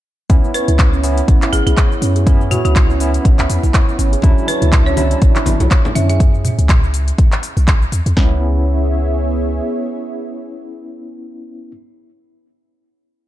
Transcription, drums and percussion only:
0.30 kick, closed hi-hat, cabasa
0.44 cabasa
0.54 open hi-hat, cabasa
0.68 closed hi-hat, cabasa
0.79 kick, clap, closed hi-hat, mid tom, cabasa
0.93 cabasa
1.04 open hi-hat, cabasa
1.18 closed hi-hat, cabasa
1.28 kick, closed hi-hat, cabasa
1.42 clap, closed hi-hat, cabasa
1.53 open hi-hat, cabasa
1.67 closed hi-hat, cabasa
1.77 kick, clap, closed hi-hat, cabasa
1.92 cabasa
2.02 open hi-hat, cabasa
2.16 closed hi-hat, cabasa
2.27 kick, closed hi-hat, cabasa
2.41 cabasa
2.51 mid tom, open hi-hat, cabasa
2.65 closed hi-hat, cabasa
2.76 kick, clap, closed hi-hat, mid tom, cabasa
2.90 cabasa
3.00 open hi-hat, cabasa
3.14 closed hi-hat, cabasa
3.25 kick, closed hi-hat, cabasa
3.39 clap, closed hi-hat, cabasa
3.50 open hi-hat, cabasa
3.63 open hi-hat, cabasa
3.74 kick, clap, closed hi-hat, cabasa
3.89 cabasa
3.99 open hi-hat, cabasa
4.13 closed hi-hat, cabasa
4.22 kick, closed hi-hat, muted conga, cabasa
4.38 cabasa
4.48 open hi-hat, muted conga, cabasa
4.62 closed hi-hat, high conga, cabasa
4.72 kick, clap, closed hi-hat, mid tom, cabasa
4.87 muted conga, cabasa
4.97 open hi-hat, high conga, cabasa
5.11 closed hi-hat, muted conga, cabasa
5.22 kick, closed hi-hat, cabasa
5.36 clap, closed hi-hat, muted conga, cabasa
5.46 open hi-hat, high conga, cabasa
5.60 closed hi-hat, muted conga, low conga, cabasa
5.71 kick, clap, closed hi-hat, cabasa
5.85 low conga, cabasa
5.96 open hi-hat, muted conga, high conga, cabasa
6.09 closed hi-hat, cabasa
6.20 kick, closed hi-hat, cabasa
6.34 cabasa
6.45 mid tom, open hi-hat, cabasa
6.59 closed hi-hat, cabasa
6.69 kick, clap, closed hi-hat, mid tom, cabasa
6.84 cabasa
6.94 open hi-hat, cabasa
7.08 closed hi-hat, cabasa
7.18 kick, closed hi-hat, cabasa
7.32 clap, closed hi-hat, cabasa
7.43 open hi-hat, cabasa
7.57 open hi-hat, cabasa
7.68 kick, clap, closed hi-hat, cabasa
7.82 cabasa
7.92 open hi-hat, cabasa
8.06 closed hi-hat, cabasa
8.17 kick, snare

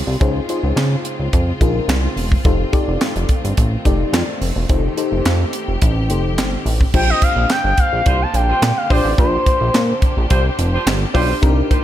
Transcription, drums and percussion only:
0.21 kick, closed hi-hat
0.49 closed hi-hat
0.77 snare, clap, closed hi-hat
1.05 closed hi-hat
1.33 kick, closed hi-hat
1.61 kick, closed hi-hat
1.89 snare, clap, closed hi-hat
2.17 open hi-hat
2.32 kick
2.45 kick, closed hi-hat
2.73 kick, closed hi-hat
3.01 snare, clap, closed hi-hat
3.16 closed hi-hat
3.29 kick, closed hi-hat
3.45 closed hi-hat
3.57 kick, closed hi-hat
3.85 kick, closed hi-hat
4.14 snare, clap, closed hi-hat
4.42 open hi-hat
4.69 kick, closed hi-hat
4.98 closed hi-hat
5.25 snare, clap, closed hi-hat
5.53 closed hi-hat
5.82 kick, closed hi-hat
6.10 closed hi-hat
6.38 snare, clap, closed hi-hat
6.66 open hi-hat
6.81 kick
6.94 kick, crash
7.22 kick, closed hi-hat
7.50 snare, clap, closed hi-hat
7.78 kick, closed hi-hat
8.06 kick, closed hi-hat
8.34 closed hi-hat
8.62 snare, clap, closed hi-hat
8.90 kick, open hi-hat
9.18 kick, closed hi-hat
9.46 kick, closed hi-hat
9.74 snare, clap, closed hi-hat
10.02 kick, closed hi-hat
10.30 kick, closed hi-hat
10.59 closed hi-hat
10.87 snare, clap, closed hi-hat
11.15 kick, open hi-hat
11.43 kick, closed hi-hat
11.71 kick, closed hi-hat

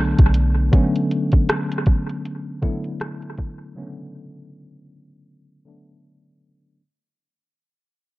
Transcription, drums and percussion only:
0.19 kick, closed hi-hat
0.34 closed hi-hat
0.73 kick, closed hi-hat
0.96 closed hi-hat
1.11 closed hi-hat
1.32 kick, closed hi-hat
1.49 cross-stick, closed hi-hat
1.72 closed hi-hat
1.86 kick, closed hi-hat
2.09 closed hi-hat
2.25 closed hi-hat
2.62 kick, closed hi-hat
2.84 closed hi-hat
3.00 cross-stick, closed hi-hat
3.22 closed hi-hat
3.38 kick, closed hi-hat

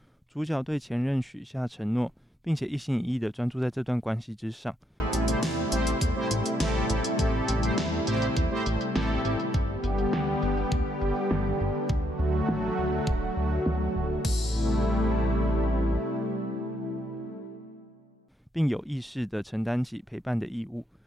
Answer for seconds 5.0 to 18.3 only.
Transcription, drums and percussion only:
5.13 closed hi-hat
5.28 closed hi-hat
5.43 snare, closed hi-hat
5.72 closed hi-hat
5.87 closed hi-hat
6.01 kick, closed hi-hat
6.31 closed hi-hat
6.46 closed hi-hat
6.60 snare, closed hi-hat
6.90 closed hi-hat
7.04 closed hi-hat
7.19 kick, closed hi-hat
7.48 closed hi-hat
7.63 closed hi-hat
7.78 snare, closed hi-hat
8.07 closed hi-hat
8.22 closed hi-hat
8.37 kick, closed hi-hat
8.66 closed hi-hat
8.81 closed hi-hat
8.96 snare, closed hi-hat
9.25 closed hi-hat
9.40 closed hi-hat
9.54 kick, closed hi-hat
9.84 closed hi-hat
9.98 closed hi-hat
10.13 snare, closed hi-hat
10.42 closed hi-hat
10.57 closed hi-hat
10.72 kick, closed hi-hat
11.01 closed hi-hat
11.16 closed hi-hat
11.31 snare, closed hi-hat
11.60 closed hi-hat
11.75 closed hi-hat
11.89 kick, closed hi-hat
12.19 closed hi-hat
12.34 closed hi-hat
12.49 snare, closed hi-hat
13.07 kick
13.37 closed hi-hat
13.66 snare
14.25 kick, crash

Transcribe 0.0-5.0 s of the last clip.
主角对前任许下承诺，并且一心一意的专注在这段关系之上。